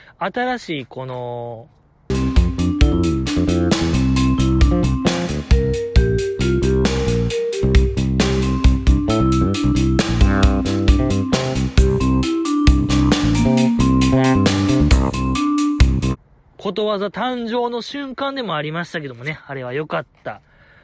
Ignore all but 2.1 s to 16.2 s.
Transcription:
2.10 2.27 C2 medium
2.14 2.46 C4 medium
2.14 closed hi-hat soft
2.36 2.46 F2 medium
2.36 kick medium
2.36 closed hi-hat medium
2.58 2.68 F2 medium
2.58 2.75 D4 medium
2.58 closed hi-hat medium
2.81 2.91 D3 medium
2.81 3.13 E4 medium
2.81 kick medium
2.81 closed hi-hat medium
2.92 3.14 F2 medium
3.03 closed hi-hat medium
3.14 3.24 C2 medium
3.26 3.42 D4 medium
3.26 snare soft
3.26 closed hi-hat medium
3.36 3.47 F2 medium
3.47 3.67 F2 medium
3.47 3.80 E4 medium
3.47 closed hi-hat medium
3.71 snare loud
3.71 closed hi-hat medium
3.81 3.91 E2 medium
3.93 4.32 C2 medium
3.93 4.09 C4 medium
3.93 closed hi-hat soft
4.16 4.32 C4 medium
4.16 closed hi-hat medium
4.38 4.67 C2 medium
4.38 4.54 E4 medium
4.38 closed hi-hat soft
4.61 4.77 D4 medium
4.61 kick medium
4.61 closed hi-hat medium
4.71 4.81 F3 medium
4.83 4.93 C2 medium
4.83 5.15 C4 medium
4.83 closed hi-hat soft
5.05 5.25 F3 medium
5.05 snare loud
5.05 closed hi-hat medium
5.29 5.38 D2 medium
5.29 closed hi-hat soft
5.51 5.70 C2 medium
5.51 5.82 A#4 medium
5.51 kick medium
5.51 closed hi-hat medium
5.74 closed hi-hat soft
5.96 6.15 A#1 medium
5.96 6.28 G4 medium
5.96 kick medium
5.96 closed hi-hat medium
6.18 closed hi-hat medium
6.39 6.59 C2 medium
6.39 6.57 F4 medium
6.39 closed hi-hat medium
6.62 7.01 C2 medium
6.62 6.79 G4 medium
6.62 closed hi-hat medium
6.85 7.17 A#4 medium
6.85 snare loud
6.85 closed hi-hat medium
7.06 7.26 A#1 medium
7.06 closed hi-hat medium
7.30 7.46 A#4 medium
7.30 closed hi-hat medium
7.52 7.84 G4 medium
7.52 closed hi-hat medium
7.63 7.83 C2 medium
7.75 kick medium
7.75 closed hi-hat medium
7.97 8.55 C2 medium
7.97 closed hi-hat medium
8.20 8.36 G4 medium
8.20 snare medium
8.20 closed hi-hat medium
8.42 8.74 C4 medium
8.42 closed hi-hat soft
8.64 8.74 C2 medium
8.64 kick medium
8.64 closed hi-hat medium
8.87 8.96 C2 medium
8.87 9.03 D4 medium
8.87 kick medium
8.87 closed hi-hat medium
9.08 9.18 A2 medium
9.08 9.41 E4 medium
9.08 closed hi-hat medium
9.20 9.43 C2 medium
9.32 closed hi-hat medium
9.41 9.52 G2 medium
9.54 9.70 D4 medium
9.54 closed hi-hat medium
9.64 9.74 C2 medium
9.75 9.95 C2 medium
9.75 10.08 E4 medium
9.75 closed hi-hat medium
9.99 snare medium
9.99 closed hi-hat medium
10.08 10.19 A#1 medium
10.21 10.60 G2 medium
10.21 10.37 C4 medium
10.21 kick medium
10.21 closed hi-hat medium
10.43 10.60 C4 medium
10.43 kick loud
10.43 closed hi-hat medium
10.65 10.94 G2 medium
10.65 10.82 E4 medium
10.65 snare soft
10.65 closed hi-hat medium
10.88 11.04 D4 medium
10.88 kick medium
10.88 closed hi-hat medium
10.99 11.09 C3 medium
11.10 11.20 G2 medium
11.10 11.42 C4 medium
11.10 closed hi-hat medium
11.32 11.52 C3 medium
11.32 snare medium
11.32 closed hi-hat medium
11.55 11.65 C2 medium
11.55 closed hi-hat medium
11.77 11.97 C2 medium
11.77 11.94 G4 medium
11.77 kick medium
11.77 closed hi-hat medium
11.77 shaker medium
12.00 12.20 C2 medium
12.00 12.16 C4 medium
12.00 closed hi-hat soft
12.23 12.39 E4 medium
12.23 closed hi-hat medium
12.45 12.76 D4 medium
12.45 closed hi-hat medium
12.45 shaker soft
12.67 12.87 C2 medium
12.67 kick medium
12.67 closed hi-hat medium
12.67 shaker soft
12.89 13.08 C2 medium
12.89 13.06 D4 medium
12.89 snare soft
12.89 closed hi-hat medium
13.12 13.28 D4 medium
13.12 snare medium
13.12 closed hi-hat medium
13.23 13.42 A1 medium
13.35 13.66 A#3 medium
13.35 closed hi-hat medium
13.35 shaker soft
13.45 13.65 C3 medium
13.57 closed hi-hat medium
13.57 shaker soft
13.79 14.08 C2 medium
13.79 14.11 C4 medium
13.79 closed hi-hat medium
14.01 closed hi-hat medium
14.01 shaker soft
14.12 14.32 C3 medium
14.24 14.40 C4 medium
14.24 closed hi-hat medium
14.35 14.64 G2 medium
14.46 14.78 D4 medium
14.46 snare loud
14.46 closed hi-hat medium
14.46 shaker soft
14.68 14.78 C3 medium
14.68 closed hi-hat medium
14.80 14.89 D2 medium
14.91 15.10 C2 loud
14.91 kick medium
14.91 closed hi-hat medium
14.91 shaker medium
15.13 15.32 C2 medium
15.13 15.29 C4 medium
15.13 closed hi-hat medium
15.35 15.67 D4 medium
15.35 closed hi-hat medium
15.58 closed hi-hat medium
15.58 shaker soft
15.80 16.00 C2 medium
15.80 kick loud
15.80 closed hi-hat medium
15.80 shaker soft
16.02 16.16 C2 medium
16.02 16.16 C4 medium
16.02 closed hi-hat medium

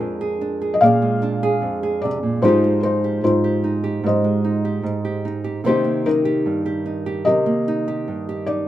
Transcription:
0.00 0.81 F2 soft
0.00 1.01 G#3 soft
0.00 0.40 D4 soft
0.00 1.18 D4 soft
0.00 1.19 F4 soft
0.00 0.20 G#4 soft
0.00 0.79 G#4 medium
0.00 0.78 A#4 medium
0.21 0.61 G#4 soft
0.41 1.22 D4 soft
0.62 1.42 G#4 soft
0.74 0.81 D#5 medium
0.81 1.62 A#2 medium
0.81 2.39 G#4 medium
0.81 2.00 D5 medium
0.81 2.05 F5 medium
1.02 2.43 G#3 soft
1.23 2.38 D4 soft
1.43 1.82 G#4 medium
1.62 2.41 F2 medium
1.83 2.38 G#4 soft
2.02 2.23 C3 soft
2.02 2.43 D5 medium
2.23 2.43 A#2 soft
2.42 3.22 G#2 medium
2.42 5.61 F3 medium
2.42 2.63 G#3 soft
2.42 3.23 D#4 soft
2.42 2.83 D#4 soft
2.42 3.23 F4 soft
2.42 3.04 G4 medium
2.42 2.80 C5 medium
2.64 4.23 G#3 soft
2.83 3.63 D#4 soft
2.83 3.20 C5 medium
3.04 3.44 G4 soft
3.24 4.02 G#2 medium
3.24 4.81 D#4 soft
3.24 4.81 F4 soft
3.24 4.05 C5 medium
3.44 3.83 G4 soft
3.64 4.44 D#4 soft
3.84 4.64 G4 soft
4.04 4.82 G#2 medium
4.04 5.63 G4 soft
4.04 5.63 C5 soft
4.04 5.22 D#5 medium
4.24 5.65 G#3 soft
4.45 5.25 D#4 soft
4.65 5.04 G4 soft
4.83 5.60 G#2 soft
5.05 5.43 G4 soft
5.25 5.66 D#4 soft
5.44 5.60 G4 soft
5.64 6.45 C3 medium
5.64 8.68 D#3 soft
5.64 5.83 A#3 soft
5.64 6.05 D#4 soft
5.64 6.24 G4 medium
5.64 6.07 C5 medium
5.69 6.06 D#4 soft
5.69 6.06 G4 medium
5.84 7.45 A#3 soft
6.06 6.85 D#4 soft
6.06 7.64 D#4 soft
6.06 7.25 G4 soft
6.06 7.26 A#4 medium
6.25 6.64 G4 medium
6.46 7.27 G2 soft
6.66 7.05 G4 soft
6.86 7.67 D#4 soft
7.06 7.87 G4 soft
7.25 8.07 C3 medium
7.25 8.68 G4 medium
7.25 8.68 A#4 medium
7.25 8.42 D#5 medium
7.46 8.68 A#3 soft
7.68 8.46 D#4 soft
7.88 8.28 G4 medium
8.08 8.68 G2 soft
8.29 8.66 G4 soft
8.46 8.68 D#4 soft
8.46 8.68 D5 medium

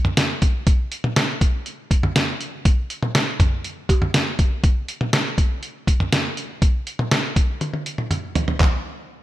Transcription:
0.05 mid tom loud
0.17 snare loud
0.17 closed hi-hat medium
0.42 kick loud
0.42 closed hi-hat medium
0.67 kick loud
0.67 closed hi-hat medium
0.92 closed hi-hat medium
1.04 mid tom medium
1.16 snare loud
1.16 closed hi-hat medium
1.41 kick loud
1.41 closed hi-hat medium
1.66 closed hi-hat medium
1.91 kick medium
1.91 closed hi-hat medium
2.03 mid tom loud
2.16 snare loud
2.16 closed hi-hat medium
2.41 closed hi-hat medium
2.65 kick loud
2.65 closed hi-hat medium
2.90 closed hi-hat medium
3.03 mid tom medium
3.15 snare loud
3.15 closed hi-hat medium
3.40 kick loud
3.40 closed hi-hat medium
3.40 mid tom loud
3.64 closed hi-hat medium
3.89 kick medium
3.89 closed hi-hat medium
3.89 cowbell medium
4.02 mid tom loud
4.14 snare loud
4.14 closed hi-hat medium
4.39 kick medium
4.39 closed hi-hat medium
4.64 kick loud
4.64 closed hi-hat medium
4.88 closed hi-hat medium
5.01 mid tom medium
5.13 snare loud
5.13 closed hi-hat medium
5.38 kick medium
5.38 closed hi-hat medium
5.63 closed hi-hat medium
5.87 kick medium
5.87 closed hi-hat medium
6.00 mid tom medium
6.12 snare loud
6.12 closed hi-hat medium
6.37 closed hi-hat medium
6.62 kick loud
6.62 closed hi-hat medium
6.87 closed hi-hat medium
6.99 mid tom medium
7.11 snare loud
7.11 closed hi-hat medium
7.36 kick medium
7.36 closed hi-hat medium
7.61 closed hi-hat medium
7.61 high tom medium
7.73 high tom medium
7.86 closed hi-hat medium
7.98 mid tom medium
8.11 closed hi-hat medium
8.11 mid tom medium
8.35 closed hi-hat medium
8.35 floor tom loud
8.48 floor tom medium
8.60 kick loud
8.60 clap medium
8.60 floor tom loud

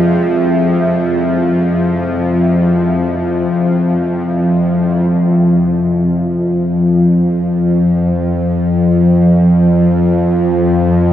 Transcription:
0.00 5.08 F2 medium
0.00 5.07 F3 medium
0.00 5.10 C4 medium
0.00 5.10 F4 medium
0.00 5.09 G#4 medium
0.00 5.14 E5 medium
5.08 11.12 F2 medium
5.08 11.12 F3 medium

